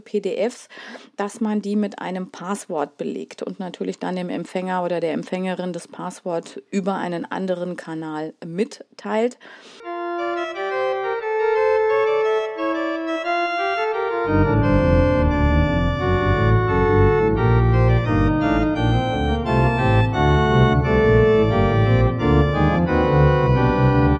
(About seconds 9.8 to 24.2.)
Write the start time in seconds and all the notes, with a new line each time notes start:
9.85 F4
10.18 D5
10.37 E5
10.55 G4 D5
10.71 C5
11.04 A#4
11.21 A4
11.39 A#4
11.55 C5
11.89 C#5
12.06 D5
12.24 E5
12.57 E4 C#5
12.75 D5
13.07 E5
13.24 F4 F5
13.59 G4
13.77 A4
13.93 G4 A#4
14.11 F4
14.27 G1 G2 D#4
14.44 A1 A2 D4
14.62 G1 G2 C5
14.78 F1 F2
15.12 D#1 D#2
15.31 D1 D2 D5
15.48 D#1 D#2
15.66 F1 F2
16.00 F#1 F#2 F#4
16.17 G1 G2
16.33 A1 A2
16.67 F#1 F#2 A4
16.86 G1 G2
17.19 A1 A2
17.36 A#1 A#2 G4 A#4
17.73 C5
17.89 D5
18.05 G1 G2 A#3 D#4 D#5
18.41 A1 A2 D4 F5
18.59 D#4
18.75 A#1 A#2 D4 G5
18.92 C4
19.10 D2 D3
19.28 A#3
19.45 C2 C3 A3 F4 A5
19.62 A#3
19.78 A1 A2 C4 G4
20.13 D2 D3 A3 F#4 F#5
20.48 C2 C3
20.66 D2 D3
20.84 C2 C3 A3 A4 D5
21.01 A#1 A#2
21.34 A1 A2
21.50 G1 G2 A#3 G4
21.69 A1 A2
21.85 A#1 A#2 C4
22.20 D2 D3 A#3 F4 D5
22.54 D#2 D#3 G#3 G#4
22.70 F2 F3
22.87 D#2 D#3 C4 F#4 B4
23.05 D2 D3
23.40 C2 C3
23.56 B1 B2 D4 G4
23.73 C2 C3
23.90 D2 D3